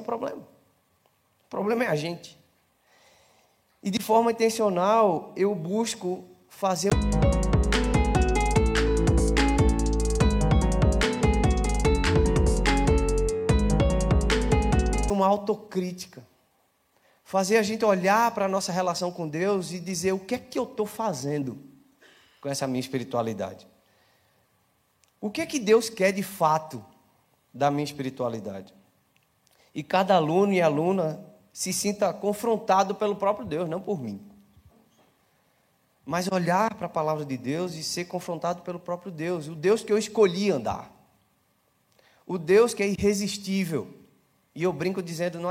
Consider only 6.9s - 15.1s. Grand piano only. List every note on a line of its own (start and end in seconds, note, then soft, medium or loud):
6.92 7.93 G#2 loud
7.12 8.15 D#3 medium
7.32 8.35 F#3 medium
7.54 8.56 G#3 medium
7.74 8.56 B3 loud
7.94 8.56 G#2 medium
8.56 9.58 A2 medium
8.76 9.79 C#3 medium
8.97 10.00 E3 medium
9.18 10.20 A3 medium
9.39 10.21 C#4 medium
9.59 10.21 A2 medium
10.21 11.21 G#2 medium
10.40 11.43 D#3 medium
10.62 11.64 F#3 medium
10.82 11.85 G#3 medium
11.02 11.85 B3 loud
11.23 11.85 G#2 medium
11.84 12.86 F#2 loud
12.06 13.08 E3 medium
12.25 13.28 F#3 medium
12.46 13.49 A3 medium
12.67 13.49 C#4 medium
12.88 13.49 F#2 medium
13.49 14.50 G#2 medium
13.70 14.72 D#3 medium
13.90 14.93 F#3 medium
14.11 15.10 G#3 medium
14.31 15.10 B3 loud
14.52 15.10 G#2 medium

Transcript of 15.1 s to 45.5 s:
uma autocrítica. Fazer a gente olhar para a nossa relação com Deus e dizer o que é que eu estou fazendo com essa minha espiritualidade. O que é que Deus quer de fato da minha espiritualidade? E cada aluno e aluna se sinta confrontado pelo próprio Deus, não por mim mas olhar para a palavra de Deus e ser confrontado pelo próprio Deus, o Deus que eu escolhi andar, o Deus que é irresistível. E eu brinco dizendo: não